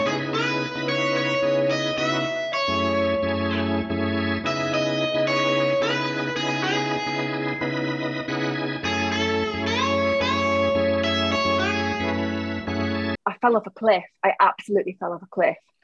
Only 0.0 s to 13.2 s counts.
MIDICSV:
0, 0, Header, 1, 3, 480
1, 0, Start_track
1, 0, Key_signature, 4, "minor"
1, 0, Tempo, 548446
1, 49, Time_signature, 4, 2, 24, 8
1, 11513, End_track
2, 0, Start_track
2, 0, Title_t, "Overdriven electric guitar"
2, 0, Program_c, 0, 29
2, 56, Note_on_c, 0, 68, 85
2, 120, Note_off_c, 0, 68, 0
2, 301, Note_on_c, 0, 71, 88
2, 773, Note_off_c, 0, 71, 0
2, 777, Note_on_c, 0, 73, 91
2, 1010, Note_off_c, 0, 73, 0
2, 1021, Note_on_c, 0, 73, 88
2, 1494, Note_on_c, 0, 75, 90
2, 1508, Note_off_c, 0, 73, 0
2, 1714, Note_off_c, 0, 75, 0
2, 1733, Note_on_c, 0, 76, 103
2, 2215, Note_off_c, 0, 76, 0
2, 2219, Note_on_c, 0, 73, 86
2, 3138, Note_off_c, 0, 73, 0
2, 3910, Note_on_c, 0, 76, 107
2, 4144, Note_off_c, 0, 76, 0
2, 4148, Note_on_c, 0, 75, 106
2, 4614, Note_off_c, 0, 75, 0
2, 4617, Note_on_c, 0, 73, 104
2, 5101, Note_on_c, 0, 71, 89
2, 5106, Note_off_c, 0, 73, 0
2, 5541, Note_off_c, 0, 71, 0
2, 5570, Note_on_c, 0, 68, 83
2, 5799, Note_off_c, 0, 68, 0
2, 5809, Note_on_c, 0, 68, 76
2, 6733, Note_off_c, 0, 68, 0
2, 7747, Note_on_c, 0, 68, 82
2, 7978, Note_off_c, 0, 68, 0
2, 7982, Note_on_c, 0, 69, 81
2, 8306, Note_off_c, 0, 69, 0
2, 8306, Note_on_c, 0, 68, 81
2, 8421, Note_off_c, 0, 68, 0
2, 8466, Note_on_c, 0, 73, 92
2, 8930, Note_off_c, 0, 73, 0
2, 8941, Note_on_c, 0, 73, 93
2, 9658, Note_off_c, 0, 73, 0
2, 9662, Note_on_c, 0, 76, 109
2, 9902, Note_off_c, 0, 76, 0
2, 9910, Note_on_c, 0, 73, 88
2, 10123, Note_off_c, 0, 73, 0
2, 10146, Note_on_c, 0, 68, 84
2, 10585, Note_off_c, 0, 68, 0
2, 11513, End_track
3, 0, Start_track
3, 0, Title_t, "Tonewheel organ"
3, 0, Program_c, 1, 16
3, 47, Note_on_c, 1, 49, 67
3, 48, Note_on_c, 1, 59, 62
3, 51, Note_on_c, 1, 63, 60
3, 51, Note_on_c, 1, 64, 66
3, 53, Note_on_c, 1, 68, 76
3, 576, Note_off_c, 1, 49, 0
3, 577, Note_off_c, 1, 59, 0
3, 578, Note_off_c, 1, 63, 0
3, 578, Note_off_c, 1, 64, 0
3, 579, Note_off_c, 1, 68, 0
3, 656, Note_on_c, 1, 49, 66
3, 657, Note_on_c, 1, 59, 64
3, 659, Note_on_c, 1, 63, 60
3, 659, Note_on_c, 1, 64, 65
3, 660, Note_on_c, 1, 71, 73
3, 1178, Note_off_c, 1, 49, 0
3, 1178, Note_off_c, 1, 59, 0
3, 1179, Note_off_c, 1, 63, 0
3, 1179, Note_off_c, 1, 64, 0
3, 1180, Note_off_c, 1, 71, 0
3, 1243, Note_on_c, 1, 49, 63
3, 1245, Note_on_c, 1, 59, 61
3, 1246, Note_on_c, 1, 63, 58
3, 1249, Note_on_c, 1, 68, 73
3, 1250, Note_on_c, 1, 64, 58
3, 1672, Note_off_c, 1, 49, 0
3, 1672, Note_off_c, 1, 59, 0
3, 1673, Note_off_c, 1, 63, 0
3, 1675, Note_off_c, 1, 64, 0
3, 1675, Note_off_c, 1, 68, 0
3, 1725, Note_on_c, 1, 49, 70
3, 1726, Note_on_c, 1, 59, 66
3, 1730, Note_on_c, 1, 63, 67
3, 1731, Note_on_c, 1, 66, 75
3, 1733, Note_on_c, 1, 64, 70
3, 1966, Note_off_c, 1, 49, 0
3, 1967, Note_off_c, 1, 59, 0
3, 1969, Note_off_c, 1, 63, 0
3, 1969, Note_off_c, 1, 66, 0
3, 1970, Note_off_c, 1, 64, 0
3, 2340, Note_on_c, 1, 57, 64
3, 2341, Note_on_c, 1, 42, 67
3, 2341, Note_on_c, 1, 61, 61
3, 2344, Note_on_c, 1, 64, 65
3, 2346, Note_on_c, 1, 68, 76
3, 2753, Note_off_c, 1, 42, 0
3, 2753, Note_off_c, 1, 57, 0
3, 2753, Note_off_c, 1, 61, 0
3, 2755, Note_off_c, 1, 64, 0
3, 2756, Note_off_c, 1, 68, 0
3, 2820, Note_on_c, 1, 42, 76
3, 2821, Note_on_c, 1, 57, 70
3, 2822, Note_on_c, 1, 61, 77
3, 2824, Note_on_c, 1, 64, 71
3, 2825, Note_on_c, 1, 68, 95
3, 3340, Note_off_c, 1, 42, 0
3, 3340, Note_off_c, 1, 57, 0
3, 3340, Note_off_c, 1, 61, 0
3, 3342, Note_off_c, 1, 64, 0
3, 3342, Note_off_c, 1, 68, 0
3, 3409, Note_on_c, 1, 42, 89
3, 3410, Note_on_c, 1, 57, 82
3, 3412, Note_on_c, 1, 61, 80
3, 3413, Note_on_c, 1, 64, 84
3, 3415, Note_on_c, 1, 68, 105
3, 3834, Note_off_c, 1, 42, 0
3, 3835, Note_off_c, 1, 57, 0
3, 3836, Note_off_c, 1, 61, 0
3, 3836, Note_off_c, 1, 64, 0
3, 3837, Note_off_c, 1, 68, 0
3, 3885, Note_on_c, 1, 49, 69
3, 3885, Note_on_c, 1, 59, 65
3, 3886, Note_on_c, 1, 63, 69
3, 3890, Note_on_c, 1, 64, 65
3, 3891, Note_on_c, 1, 68, 72
3, 4415, Note_off_c, 1, 49, 0
3, 4415, Note_off_c, 1, 59, 0
3, 4415, Note_off_c, 1, 63, 0
3, 4417, Note_off_c, 1, 64, 0
3, 4418, Note_off_c, 1, 68, 0
3, 4497, Note_on_c, 1, 49, 69
3, 4501, Note_on_c, 1, 59, 64
3, 4501, Note_on_c, 1, 63, 59
3, 4502, Note_on_c, 1, 64, 63
3, 4504, Note_on_c, 1, 68, 80
3, 5018, Note_off_c, 1, 49, 0
3, 5020, Note_off_c, 1, 59, 0
3, 5020, Note_off_c, 1, 63, 0
3, 5020, Note_off_c, 1, 64, 0
3, 5021, Note_off_c, 1, 68, 0
3, 5079, Note_on_c, 1, 49, 69
3, 5081, Note_on_c, 1, 59, 62
3, 5084, Note_on_c, 1, 63, 61
3, 5085, Note_on_c, 1, 64, 61
3, 5087, Note_on_c, 1, 68, 69
3, 5509, Note_off_c, 1, 49, 0
3, 5510, Note_off_c, 1, 59, 0
3, 5511, Note_off_c, 1, 63, 0
3, 5512, Note_off_c, 1, 64, 0
3, 5513, Note_off_c, 1, 68, 0
3, 5565, Note_on_c, 1, 49, 71
3, 5565, Note_on_c, 1, 59, 70
3, 5568, Note_on_c, 1, 63, 72
3, 5569, Note_on_c, 1, 64, 68
3, 5570, Note_on_c, 1, 68, 76
3, 6094, Note_off_c, 1, 49, 0
3, 6094, Note_off_c, 1, 59, 0
3, 6096, Note_off_c, 1, 63, 0
3, 6096, Note_off_c, 1, 64, 0
3, 6097, Note_off_c, 1, 68, 0
3, 6178, Note_on_c, 1, 49, 72
3, 6181, Note_on_c, 1, 59, 67
3, 6183, Note_on_c, 1, 63, 63
3, 6184, Note_on_c, 1, 64, 61
3, 6186, Note_on_c, 1, 68, 73
3, 6591, Note_off_c, 1, 49, 0
3, 6593, Note_off_c, 1, 59, 0
3, 6593, Note_off_c, 1, 63, 0
3, 6594, Note_off_c, 1, 64, 0
3, 6595, Note_off_c, 1, 68, 0
3, 6657, Note_on_c, 1, 49, 78
3, 6660, Note_on_c, 1, 59, 72
3, 6660, Note_on_c, 1, 64, 78
3, 6662, Note_on_c, 1, 63, 75
3, 6663, Note_on_c, 1, 71, 90
3, 7003, Note_on_c, 1, 75, 60
3, 7177, Note_off_c, 1, 49, 0
3, 7179, Note_off_c, 1, 59, 0
3, 7179, Note_off_c, 1, 64, 0
3, 7180, Note_off_c, 1, 63, 0
3, 7180, Note_off_c, 1, 71, 0
3, 7228, Note_off_c, 1, 75, 0
3, 7244, Note_on_c, 1, 49, 97
3, 7245, Note_on_c, 1, 59, 80
3, 7246, Note_on_c, 1, 63, 75
3, 7247, Note_on_c, 1, 64, 81
3, 7247, Note_on_c, 1, 78, 65
3, 7252, Note_on_c, 1, 68, 101
3, 7470, Note_off_c, 1, 78, 0
3, 7487, Note_on_c, 1, 80, 64
3, 7671, Note_off_c, 1, 49, 0
3, 7672, Note_off_c, 1, 59, 0
3, 7672, Note_off_c, 1, 63, 0
3, 7673, Note_off_c, 1, 64, 0
3, 7675, Note_off_c, 1, 68, 0
3, 7710, Note_off_c, 1, 80, 0
3, 7725, Note_on_c, 1, 42, 70
3, 7728, Note_on_c, 1, 57, 61
3, 7729, Note_on_c, 1, 61, 63
3, 7731, Note_on_c, 1, 64, 63
3, 7732, Note_on_c, 1, 69, 73
3, 8255, Note_off_c, 1, 42, 0
3, 8256, Note_off_c, 1, 57, 0
3, 8256, Note_off_c, 1, 61, 0
3, 8258, Note_off_c, 1, 64, 0
3, 8258, Note_off_c, 1, 69, 0
3, 8341, Note_on_c, 1, 42, 72
3, 8342, Note_on_c, 1, 57, 60
3, 8345, Note_on_c, 1, 61, 66
3, 8347, Note_on_c, 1, 64, 65
3, 8349, Note_on_c, 1, 68, 74
3, 8860, Note_off_c, 1, 42, 0
3, 8860, Note_off_c, 1, 57, 0
3, 8862, Note_off_c, 1, 61, 0
3, 8862, Note_off_c, 1, 64, 0
3, 8864, Note_off_c, 1, 68, 0
3, 8926, Note_on_c, 1, 42, 65
3, 8927, Note_on_c, 1, 61, 62
3, 8929, Note_on_c, 1, 57, 59
3, 8933, Note_on_c, 1, 64, 65
3, 8934, Note_on_c, 1, 68, 75
3, 9353, Note_off_c, 1, 42, 0
3, 9353, Note_off_c, 1, 61, 0
3, 9354, Note_off_c, 1, 57, 0
3, 9356, Note_off_c, 1, 64, 0
3, 9356, Note_off_c, 1, 68, 0
3, 9404, Note_on_c, 1, 42, 79
3, 9405, Note_on_c, 1, 61, 69
3, 9406, Note_on_c, 1, 57, 64
3, 9407, Note_on_c, 1, 64, 70
3, 9410, Note_on_c, 1, 68, 82
3, 9935, Note_off_c, 1, 42, 0
3, 9936, Note_off_c, 1, 57, 0
3, 9936, Note_off_c, 1, 61, 0
3, 9936, Note_off_c, 1, 64, 0
3, 9938, Note_off_c, 1, 68, 0
3, 10019, Note_on_c, 1, 42, 68
3, 10021, Note_on_c, 1, 57, 65
3, 10024, Note_on_c, 1, 61, 68
3, 10025, Note_on_c, 1, 64, 64
3, 10028, Note_on_c, 1, 68, 81
3, 10433, Note_off_c, 1, 42, 0
3, 10434, Note_off_c, 1, 57, 0
3, 10435, Note_off_c, 1, 61, 0
3, 10436, Note_off_c, 1, 64, 0
3, 10437, Note_off_c, 1, 68, 0
3, 10495, Note_on_c, 1, 42, 67
3, 10498, Note_on_c, 1, 57, 63
3, 10501, Note_on_c, 1, 61, 65
3, 10503, Note_on_c, 1, 64, 64
3, 10505, Note_on_c, 1, 71, 78
3, 10848, Note_on_c, 1, 76, 69
3, 11018, Note_off_c, 1, 42, 0
3, 11019, Note_off_c, 1, 57, 0
3, 11021, Note_off_c, 1, 61, 0
3, 11022, Note_off_c, 1, 64, 0
3, 11023, Note_off_c, 1, 71, 0
3, 11072, Note_off_c, 1, 76, 0
3, 11085, Note_on_c, 1, 42, 94
3, 11087, Note_on_c, 1, 57, 88
3, 11088, Note_on_c, 1, 61, 82
3, 11088, Note_on_c, 1, 78, 66
3, 11089, Note_on_c, 1, 64, 89
3, 11091, Note_on_c, 1, 68, 107
3, 11312, Note_off_c, 1, 78, 0
3, 11333, Note_on_c, 1, 81, 65
3, 11513, Note_off_c, 1, 42, 0
3, 11513, Note_off_c, 1, 57, 0
3, 11513, Note_off_c, 1, 61, 0
3, 11513, Note_off_c, 1, 64, 0
3, 11513, Note_off_c, 1, 68, 0
3, 11513, Note_off_c, 1, 81, 0
3, 11513, End_track
0, 0, End_of_file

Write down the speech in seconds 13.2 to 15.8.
I fell off a cliff. I absolutely fell off a cliff.